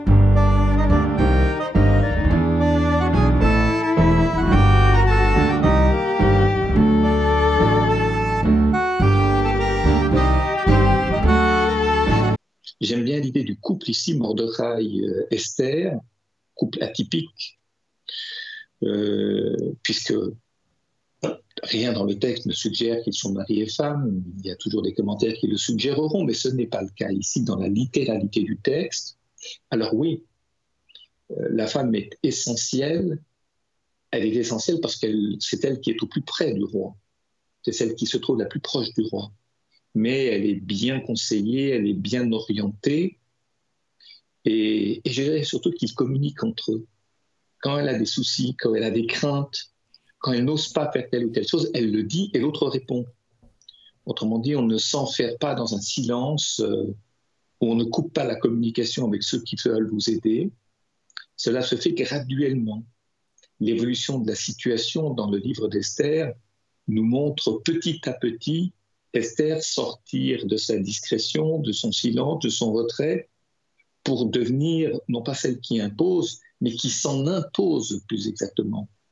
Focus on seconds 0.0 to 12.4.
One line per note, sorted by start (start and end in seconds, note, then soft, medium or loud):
0.06 0.87 G1 loud
0.06 0.88 G1 medium
0.06 0.88 G2 medium
0.06 0.87 D3 medium
0.06 0.87 G3 medium
0.06 0.88 A#3 medium
0.06 1.20 D4 medium
0.11 0.89 G4 medium
0.36 0.75 D4 medium
0.36 0.75 D5 loud
0.78 0.85 D#4 medium
0.78 0.84 D#5 medium
0.90 1.14 D2 loud
0.90 1.15 D2 medium
0.90 1.15 D3 medium
0.90 1.15 G3 medium
0.90 1.15 A#3 medium
0.90 1.04 D4 medium
0.90 1.15 G4 medium
0.90 1.03 D5 medium
1.17 1.42 C2 loud
1.17 1.43 C2 medium
1.17 1.43 C3 medium
1.17 1.43 D#3 medium
1.17 1.43 A#3 medium
1.17 1.43 C4 medium
1.17 1.74 D#4 medium
1.17 1.43 G4 medium
1.17 1.59 G4 medium
1.17 1.62 A#4 medium
1.17 1.57 G5 loud
1.60 1.68 D#4 medium
1.60 1.74 C5 medium
1.60 1.66 D#5 loud
1.74 1.99 G1 loud
1.74 1.98 G2 loud
1.74 1.98 D#3 medium
1.74 1.99 A#3 medium
1.74 2.14 A#3 medium
1.74 1.99 C4 medium
1.74 2.33 D#4 loud
1.74 1.98 G4 medium
1.74 2.14 A#4 medium
1.74 2.01 D#5 loud
2.02 2.41 D5 loud
2.10 2.17 C#2 medium
2.10 2.16 C#2 medium
2.17 2.24 D2 medium
2.24 2.31 D#2 medium
2.24 2.30 D#2 medium
2.29 3.10 E2 medium
2.29 3.10 E2 loud
2.29 2.30 E3 medium
2.29 3.10 E3 medium
2.29 3.10 B3 medium
2.29 3.11 D4 medium
2.29 3.44 D4 loud
2.29 3.11 G#4 medium
2.60 2.99 D4 medium
2.60 3.03 D5 medium
3.00 3.08 F#4 medium
3.00 3.07 F#5 medium
3.13 3.37 B1 loud
3.13 3.38 B1 loud
3.13 3.37 B2 medium
3.13 3.37 E3 medium
3.13 3.37 B3 medium
3.13 3.37 D4 medium
3.13 3.37 G#4 medium
3.13 3.29 G#4 medium
3.13 3.27 G#5 loud
3.40 3.65 A1 medium
3.40 3.66 A1 loud
3.40 3.65 A2 loud
3.40 3.65 E3 medium
3.40 3.65 A3 medium
3.40 3.65 C4 medium
3.40 4.55 E4 loud
3.40 3.65 A4 medium
3.40 3.82 A4 medium
3.40 3.80 A5 loud
3.83 3.92 A4 medium
3.83 3.89 A5 loud
3.97 4.21 E1 loud
3.97 4.22 E1 medium
3.97 4.21 E2 loud
3.97 4.21 E3 medium
3.97 4.21 A3 medium
3.97 4.21 C4 medium
3.97 4.38 E4 medium
3.97 4.21 A4 medium
3.97 4.40 E5 medium
4.32 4.40 E1 medium
4.32 4.39 E2 medium
4.38 4.46 F1 medium
4.38 4.47 F2 medium
4.38 4.51 F#5 medium
4.42 4.53 F#2 medium
4.42 4.54 F#4 medium
4.47 4.53 F#1 medium
4.47 5.31 D3 medium
4.47 5.31 G3 medium
4.51 5.32 G1 loud
4.51 5.33 G1 loud
4.51 5.32 G2 medium
4.51 5.32 A#3 medium
4.51 5.64 F#4 loud
4.51 4.93 G4 medium
4.51 5.33 A#4 medium
4.51 4.96 G5 loud
4.94 5.03 A#4 medium
4.94 5.00 A#5 loud
5.07 5.49 A4 medium
5.07 5.51 A5 loud
5.35 5.60 D2 medium
5.35 5.60 D2 loud
5.35 5.60 D3 loud
5.35 5.60 G3 medium
5.35 5.60 A#3 medium
5.35 5.60 G4 medium
5.49 5.58 G4 medium
5.49 5.56 G5 loud
5.62 5.87 C2 loud
5.62 5.88 C2 loud
5.62 5.87 C3 medium
5.62 5.87 D#3 medium
5.62 5.87 G3 medium
5.62 5.88 C4 medium
5.62 5.91 D#4 medium
5.62 5.88 G4 medium
5.62 6.78 G4 loud
5.62 5.92 D#5 loud
5.91 6.44 A#3 medium
5.91 6.43 A#4 medium
6.19 6.43 G1 loud
6.19 6.44 G1 loud
6.19 6.43 G2 medium
6.19 6.43 D#3 medium
6.19 6.43 G3 medium
6.19 6.44 C4 medium
6.19 6.43 G4 medium
6.54 6.62 B1 medium
6.61 6.69 C2 medium
6.69 6.76 C#2 medium
6.69 6.75 C#2 medium
6.74 7.56 D2 loud
6.74 7.56 D2 medium
6.74 7.56 D3 medium
6.74 7.55 F#3 medium
6.74 7.56 A3 medium
6.74 8.73 A4 loud
6.78 7.57 F#4 medium
7.03 7.84 D4 medium
7.03 7.84 D5 medium
7.58 8.40 A1 loud
7.58 8.40 A2 medium
7.58 8.39 D3 medium
7.58 8.40 F#3 medium
7.58 8.40 A3 medium
7.58 8.41 F#4 medium
7.89 8.41 A4 medium
7.89 8.41 A5 loud
8.43 8.67 D2 medium
8.43 8.68 D2 medium
8.43 8.68 D3 loud
8.43 8.68 F#3 medium
8.43 8.68 A3 medium
8.43 8.68 F#4 medium
8.73 8.99 F#4 medium
8.73 9.02 F#5 medium
9.00 9.80 G1 loud
9.00 9.81 G1 medium
9.00 9.81 G2 medium
9.00 9.80 D3 medium
9.00 9.80 G3 medium
9.00 9.81 A#3 medium
9.00 9.81 D4 medium
9.00 10.09 G4 loud
9.00 9.81 G4 medium
9.00 9.40 G4 medium
9.00 9.82 G4 medium
9.00 9.40 G5 loud
9.45 9.51 A4 medium
9.45 9.50 A5 medium
9.60 9.97 A#4 medium
9.60 10.02 A#5 loud
9.84 10.08 D2 medium
9.84 10.08 D3 medium
9.84 10.08 G3 medium
9.84 10.08 A#3 medium
9.84 10.09 A#3 medium
9.84 10.09 D4 medium
9.84 10.09 G4 medium
10.01 10.07 G4 medium
10.01 10.07 G5 loud
10.11 10.35 C2 loud
10.11 10.36 C2 medium
10.11 10.36 C3 medium
10.11 10.36 D#3 medium
10.11 10.36 G3 medium
10.11 10.36 C4 medium
10.11 10.36 D#4 medium
10.11 11.26 G4 loud
10.11 10.36 G4 medium
10.11 10.41 C5 medium
10.16 10.53 D#4 medium
10.16 10.53 D#5 loud
10.39 10.66 D#5 loud
10.57 10.63 G4 medium
10.57 10.63 G5 loud
10.67 10.91 G1 loud
10.67 10.92 G1 medium
10.67 10.92 G2 loud
10.67 10.92 D#3 medium
10.67 10.92 G3 medium
10.67 10.92 C4 medium
10.67 10.92 D#4 medium
10.67 10.92 G4 medium
10.67 11.26 G5 loud
10.71 11.09 C4 medium
10.71 11.09 C5 medium
11.03 11.08 B1 medium
11.03 11.10 B1 medium
11.09 11.16 C2 medium
11.09 11.17 C2 medium
11.09 11.18 D#4 medium
11.13 11.22 C#2 medium
11.13 11.19 D#5 medium
11.17 11.24 C#2 medium
11.17 11.23 D3 medium
11.23 12.03 D2 loud
11.23 12.04 D2 loud
11.23 12.03 D3 medium
11.23 12.03 F#3 medium
11.23 12.03 A3 medium
11.23 12.04 A3 medium
11.23 12.04 D4 medium
11.23 12.04 F#4 loud
11.23 12.04 F#4 medium
11.23 12.36 A4 loud
11.27 11.65 F#4 medium
11.27 11.69 F#5 loud
11.68 11.74 A#4 medium
11.68 11.74 A#5 medium
11.81 12.20 A4 medium
11.81 12.20 A5 loud
12.06 12.31 A1 medium
12.06 12.31 A1 loud
12.06 12.31 A2 loud
12.06 12.30 D3 medium
12.06 12.31 F#3 medium
12.06 12.31 A3 medium
12.06 12.31 D4 medium
12.06 12.31 F#4 medium
12.23 12.29 F#4 medium
12.23 12.29 F#5 loud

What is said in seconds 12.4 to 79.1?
J'aime bien l'idée du couple ici, Mordechai-Esther, couple atypique, euh, puisque Rien dans le texte ne suggère qu'ils sont mari et femme. Il y a toujours des commentaires qui le suggéreront, mais ce n'est pas le cas ici dans la littéralité du texte. Alors oui, euh, la femme est essentielle. Elle est essentielle parce qu'elle, c'est elle qui est au plus près du roi. C'est celle qui se trouve la plus proche du roi. Mais elle est bien conseillée, elle est bien orientée. Et, et je dirais surtout qu'ils communiquent entre eux. Quand elle a des soucis, quand elle a des craintes, quand elle n'ose pas faire telle ou telle chose, elle le dit et l'autre répond. Autrement dit, on ne s'enferme pas dans un silence euh, où on ne coupe pas la communication avec ceux qui veulent vous aider. Cela se fait graduellement. L'évolution de la situation dans le livre d'Esther nous montre petit à petit Esther sortir de sa discrétion, de son silence, de son retrait, pour devenir non pas celle qui impose, mais qui s'en impose plus exactement